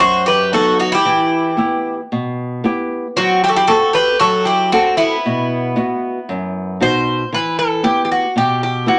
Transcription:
0.00 0.51 F#2 medium
0.00 0.24 F#4 medium
0.00 0.27 C5 loud
0.26 0.51 G4 medium
0.26 0.52 B4 medium
0.52 0.95 F#3 soft
0.52 0.95 B3 soft
0.52 0.95 D#4 medium
0.52 0.77 F#4 medium
0.52 0.78 A4 medium
0.79 0.92 D#4 medium
0.79 0.92 F#4 medium
0.92 1.94 E4 medium
0.92 1.95 G4 medium
1.05 1.57 E3 medium
1.57 2.00 B3 soft
1.57 2.00 E4 soft
1.57 2.00 G4 medium
2.12 2.62 B2 medium
2.64 3.06 B3 medium
2.64 3.06 E4 soft
2.64 3.07 G4 medium
3.16 3.67 F#3 medium
3.16 3.41 C4 medium
3.16 3.43 F#4 medium
3.44 3.48 E4 medium
3.44 3.50 G4 medium
3.48 3.55 F#4 medium
3.48 3.56 A4 medium
3.56 3.67 E4 medium
3.56 3.69 G4 medium
3.67 4.11 C4 soft
3.67 3.92 F#4 medium
3.67 4.11 F#4 soft
3.67 3.92 A4 medium
3.67 4.11 A4 medium
3.93 4.18 G4 medium
3.93 4.19 B4 medium
4.19 4.71 F#3 medium
4.19 4.44 F#4 medium
4.19 4.45 A4 medium
4.45 4.71 E4 medium
4.45 4.72 G4 medium
4.72 4.97 C4 medium
4.72 5.14 C4 soft
4.72 4.97 F#4 medium
4.72 5.14 F#4 soft
4.72 5.15 A4 medium
4.97 6.76 B3 medium
4.97 6.76 E4 medium
5.26 5.76 B2 medium
5.76 6.18 B3 soft
5.76 6.18 F#4 medium
5.76 6.18 D#5 soft
6.29 6.79 F#2 medium
6.80 7.22 B2 soft
6.80 7.22 D#4 soft
6.80 7.22 F#4 soft
6.80 7.30 C5 loud
7.32 7.83 E3 medium
7.32 7.58 B4 medium
7.59 7.83 A4 medium
7.83 8.25 B3 soft
7.83 8.25 E4 soft
7.83 8.02 G4 medium
7.83 8.25 G4 medium
8.05 8.11 G4 medium
8.12 8.35 F#4 medium
8.36 8.86 B2 medium
8.36 8.61 G4 medium
8.63 8.86 G4 medium
8.86 8.98 B3 soft
8.86 8.98 E4 soft
8.86 8.98 F#4 medium
8.86 8.98 G4 medium

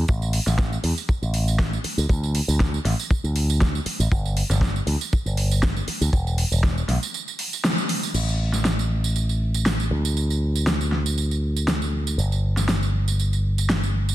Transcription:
0.08 0.38 A1 loud
0.08 kick loud
0.08 tambourine medium
0.22 tambourine soft
0.33 open hi-hat loud
0.47 0.76 A1 loud
0.47 snare soft
0.47 tambourine medium
0.58 kick loud
0.58 snare loud
0.58 tambourine medium
0.73 tambourine soft
0.84 0.92 E2 medium
0.84 open hi-hat medium
0.98 tambourine medium
1.09 muted picked electric bass stroke soft
1.09 kick loud
1.09 tambourine medium
1.22 1.77 A1 medium
1.22 tambourine soft
1.34 open hi-hat loud
1.48 tambourine medium
1.59 kick loud
1.59 snare loud
1.59 tambourine medium
1.73 tambourine soft
1.84 muted picked electric bass stroke soft
1.84 open hi-hat medium
1.98 2.05 D2 medium
1.98 tambourine medium
2.09 2.40 D2 loud
2.09 kick loud
2.09 tambourine medium
2.23 tambourine soft
2.35 open hi-hat loud
2.48 2.78 D2 loud
2.48 tambourine medium
2.60 kick loud
2.60 snare loud
2.60 tambourine medium
2.74 tambourine soft
2.85 2.93 A1 medium
2.85 snare soft
2.85 open hi-hat medium
2.99 tambourine medium
3.11 kick loud
3.11 tambourine medium
3.24 3.79 D2 medium
3.24 tambourine soft
3.36 open hi-hat loud
3.50 tambourine medium
3.61 kick loud
3.61 snare loud
3.61 tambourine medium
3.75 tambourine soft
3.86 muted picked electric bass stroke soft
3.86 open hi-hat medium
4.00 4.07 A1 medium
4.00 tambourine medium
4.12 4.42 G1 loud
4.12 kick loud
4.12 tambourine medium
4.25 tambourine soft
4.37 open hi-hat loud
4.50 4.79 G1 medium
4.50 snare soft
4.50 tambourine medium
4.61 kick loud
4.61 snare loud
4.61 tambourine medium
4.76 tambourine soft
4.87 4.95 D2 medium
4.87 open hi-hat medium
5.01 tambourine medium
5.13 muted picked electric bass stroke soft
5.13 kick loud
5.13 tambourine medium
5.26 5.80 G1 medium
5.26 tambourine soft
5.37 open hi-hat loud
5.51 tambourine medium
5.63 kick loud
5.63 snare loud
5.63 tambourine medium
5.76 tambourine soft
5.88 muted picked electric bass stroke soft
5.88 open hi-hat medium
6.01 6.08 D2 medium
6.01 tambourine medium
6.13 6.43 E1 loud
6.13 kick loud
6.13 tambourine medium
6.27 tambourine soft
6.38 open hi-hat loud
6.52 6.81 E1 loud
6.52 tambourine medium
6.63 kick loud
6.63 snare loud
6.78 tambourine soft
6.88 6.97 B1 medium
6.88 snare soft
6.88 open hi-hat medium
7.03 tambourine medium
7.14 tambourine medium
7.28 tambourine soft
7.39 open hi-hat loud
7.53 tambourine medium
7.64 snare loud
7.64 tambourine medium
7.78 tambourine soft
7.89 open hi-hat medium
8.03 tambourine medium
8.14 9.89 A1 medium
8.14 crash medium
8.14 tambourine medium
8.28 tambourine soft
8.53 snare soft
8.53 tambourine medium
8.65 snare loud
8.65 tambourine soft
8.79 tambourine soft
9.04 tambourine medium
9.16 tambourine soft
9.29 tambourine soft
9.54 tambourine medium
9.66 snare loud
9.66 tambourine medium
9.80 tambourine soft
9.91 12.16 D2 medium
10.05 tambourine medium
10.17 tambourine soft
10.30 tambourine soft
10.56 tambourine medium
10.67 snare loud
10.67 tambourine soft
10.81 tambourine soft
10.92 snare soft
11.06 tambourine medium
11.18 tambourine soft
11.31 tambourine soft
11.57 tambourine medium
11.68 snare loud
11.68 tambourine medium
11.82 tambourine soft
12.07 tambourine medium
12.18 14.15 G1 medium
12.18 tambourine soft
12.32 tambourine soft
12.57 snare soft
12.57 tambourine medium
12.69 snare loud
12.69 tambourine soft
12.83 tambourine soft
13.08 tambourine medium
13.20 tambourine soft
13.33 tambourine soft
13.58 tambourine medium
13.70 snare loud
13.70 tambourine soft
13.83 tambourine soft
14.09 tambourine medium

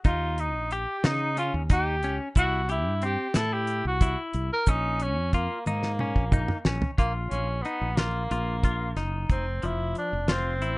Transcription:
0.05 0.56 D#2 loud
0.05 0.53 D#4 medium
0.05 0.42 F4 medium
0.05 kick loud
0.05 closed hi-hat medium
0.38 0.74 D#4 medium
0.38 closed hi-hat medium
0.56 0.85 A#1 medium
0.71 1.07 G4 medium
0.71 0.96 G4 medium
0.71 closed hi-hat soft
1.04 1.50 C#3 medium
1.04 1.29 D#4 medium
1.04 1.38 D#4 medium
1.04 snare loud
1.04 closed hi-hat medium
1.37 1.62 C#4 medium
1.37 1.53 F4 medium
1.37 closed hi-hat medium
1.54 2.03 D#2 medium
1.70 1.95 D#4 medium
1.70 2.17 G4 medium
1.70 kick loud
1.70 closed hi-hat medium
2.03 2.18 C#2 loud
2.03 2.28 C#4 medium
2.03 closed hi-hat medium
2.35 2.86 C2 loud
2.35 2.61 E4 medium
2.35 2.68 F#4 medium
2.35 kick medium
2.35 closed hi-hat medium
2.35 shaker medium
2.69 3.01 E4 medium
2.69 2.94 G4 medium
2.69 closed hi-hat medium
2.86 3.16 G2 medium
3.02 3.27 C4 medium
3.02 3.38 G4 medium
3.02 closed hi-hat medium
3.34 3.81 A2 medium
3.34 3.84 E4 medium
3.34 3.55 A4 medium
3.34 snare medium
3.34 closed hi-hat medium
3.34 shaker soft
3.53 3.86 G4 medium
3.67 closed hi-hat medium
3.85 4.15 C2 medium
3.85 4.17 F#4 medium
4.01 4.50 E4 medium
4.01 kick loud
4.01 closed hi-hat medium
4.01 shaker soft
4.33 4.49 C2 loud
4.33 closed hi-hat medium
4.53 4.71 A#4 medium
4.67 5.17 A#1 medium
4.67 5.16 C#4 medium
4.67 5.04 D#4 medium
4.67 kick medium
4.67 closed hi-hat medium
4.67 shaker medium
5.00 5.33 C#4 medium
5.00 closed hi-hat soft
5.00 shaker soft
5.17 5.47 F2 medium
5.33 5.64 A#3 medium
5.33 5.58 F4 medium
5.33 kick medium
5.33 closed hi-hat medium
5.66 6.12 G#2 medium
5.66 6.62 A#3 medium
5.66 5.91 D#4 medium
5.66 high tom soft
5.66 shaker soft
5.83 snare soft
5.99 6.24 C#4 medium
5.99 mid tom medium
6.16 6.46 A#1 medium
6.16 kick medium
6.32 6.57 D#4 medium
6.32 kick loud
6.32 mid tom medium
6.32 shaker soft
6.48 mid tom medium
6.65 6.80 A#1 medium
6.65 6.90 C#4 medium
6.65 snare medium
6.82 floor tom medium
6.98 7.28 A#1 medium
6.98 7.13 A#3 medium
6.98 7.47 F4 medium
6.98 kick medium
6.98 closed hi-hat medium
7.30 7.61 A#1 medium
7.30 7.64 C#4 medium
7.30 closed hi-hat medium
7.62 7.97 B3 medium
7.62 7.89 D#4 medium
7.62 closed hi-hat soft
7.81 8.27 A#1 medium
7.96 8.96 A#3 medium
7.96 8.23 F4 medium
7.96 snare medium
7.96 closed hi-hat medium
8.31 8.93 A#1 medium
8.31 8.55 F4 medium
8.31 closed hi-hat medium
8.63 8.88 F4 medium
8.63 kick medium
8.63 closed hi-hat medium
8.96 9.26 F#1 medium
8.96 9.45 D#4 medium
8.96 snare soft
8.96 closed hi-hat medium
9.29 9.60 F1 medium
9.29 9.67 C4 medium
9.29 kick medium
9.29 closed hi-hat medium
9.62 9.93 F1 medium
9.62 10.11 F3 medium
9.62 9.97 E4 medium
9.62 closed hi-hat medium
9.95 10.34 D4 medium
9.95 closed hi-hat soft
10.13 10.63 F1 medium
10.28 10.53 F4 medium
10.28 snare loud
10.28 closed hi-hat medium
10.32 10.78 C4 medium
10.62 10.78 A1 medium
10.62 10.78 E4 medium
10.62 closed hi-hat soft

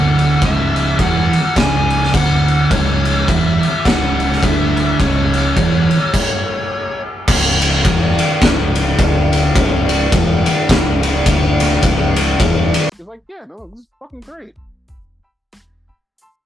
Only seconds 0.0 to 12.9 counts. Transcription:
0.00 0.38 D1 loud
0.00 0.41 D2 medium
0.00 0.41 D3 medium
0.00 0.45 F#5 loud
0.19 crash medium
0.42 0.95 C#1 loud
0.42 0.99 C#2 loud
0.42 0.99 C#3 loud
0.42 1.02 E5 loud
0.42 kick loud
0.42 crash medium
0.76 crash medium
0.99 1.31 E1 medium
0.99 1.32 E2 medium
0.99 1.32 E3 loud
0.99 1.58 F#5 loud
0.99 kick loud
0.99 crash medium
1.33 crash medium
1.56 2.10 C#1 medium
1.56 2.13 C#2 medium
1.56 2.13 C#3 loud
1.56 2.15 G#5 loud
1.56 kick loud
1.56 snare loud
1.56 crash medium
1.90 crash medium
2.04 snare soft
2.14 2.67 D1 loud
2.14 2.70 D2 loud
2.14 2.71 D3 loud
2.14 2.68 F#5 medium
2.14 kick loud
2.14 crash medium
2.48 crash medium
2.71 3.24 C#1 loud
2.71 3.27 C#2 loud
2.71 3.27 C#3 loud
2.71 3.29 C#5 medium
2.71 kick loud
2.71 crash medium
3.05 crash medium
3.28 3.60 E1 medium
3.28 3.61 E2 medium
3.28 3.61 E3 loud
3.28 3.87 E5 medium
3.28 kick loud
3.28 crash medium
3.63 crash medium
3.85 4.38 C#1 medium
3.85 4.42 C#2 medium
3.85 4.42 C#3 loud
3.85 4.44 F#5 loud
3.85 kick loud
3.85 snare loud
3.85 crash medium
4.20 crash medium
4.33 snare soft
4.43 4.96 D1 medium
4.43 4.99 D2 medium
4.43 5.00 D3 loud
4.43 4.96 E5 medium
4.43 kick loud
4.43 crash medium
4.77 crash medium
4.99 5.53 C#1 medium
4.99 5.56 C#2 loud
4.99 5.56 C#3 loud
4.99 7.01 C#5 medium
4.99 kick loud
4.99 crash medium
5.34 crash medium
5.56 5.88 E1 medium
5.56 5.89 E2 medium
5.56 5.90 E3 loud
5.56 kick loud
5.56 crash medium
5.91 crash medium
6.14 kick loud
6.14 crash loud
7.27 7.81 C#1 loud
7.27 7.84 C#2 loud
7.27 7.85 C#3 loud
7.27 kick loud
7.27 crash loud
7.62 ride medium
7.85 8.16 E1 loud
7.85 8.18 E2 medium
7.85 8.18 E3 loud
7.85 kick loud
7.85 ride loud
8.19 ride medium
8.41 8.95 C#1 medium
8.41 8.98 C#2 loud
8.41 8.98 C#3 loud
8.41 kick loud
8.41 snare loud
8.41 ride loud
8.76 ride medium
8.98 9.52 D1 loud
8.98 9.55 D2 loud
8.98 9.55 D3 loud
8.98 kick loud
8.98 ride loud
9.33 ride medium
9.55 10.09 C#1 loud
9.55 10.12 C#2 loud
9.55 10.12 C#3 loud
9.55 kick loud
9.55 ride loud
9.89 ride medium
10.12 10.44 E1 loud
10.12 10.45 E2 loud
10.12 10.46 E3 loud
10.12 kick loud
10.12 ride loud
10.46 ride medium
10.69 11.22 C#1 loud
10.69 11.26 C#2 loud
10.69 11.26 C#3 loud
10.69 kick loud
10.69 snare loud
10.69 ride loud
11.03 ride medium
11.26 11.79 D1 loud
11.26 11.82 D2 loud
11.26 11.83 D3 loud
11.26 kick loud
11.26 ride loud
11.60 snare soft
11.60 ride medium
11.82 12.36 C#1 loud
11.82 12.39 C#2 loud
11.82 12.40 C#3 loud
11.82 kick loud
11.82 ride loud
12.16 ride medium
12.40 12.71 E1 loud
12.40 12.73 E2 loud
12.40 12.73 E3 loud
12.40 kick loud
12.40 ride loud
12.74 ride medium

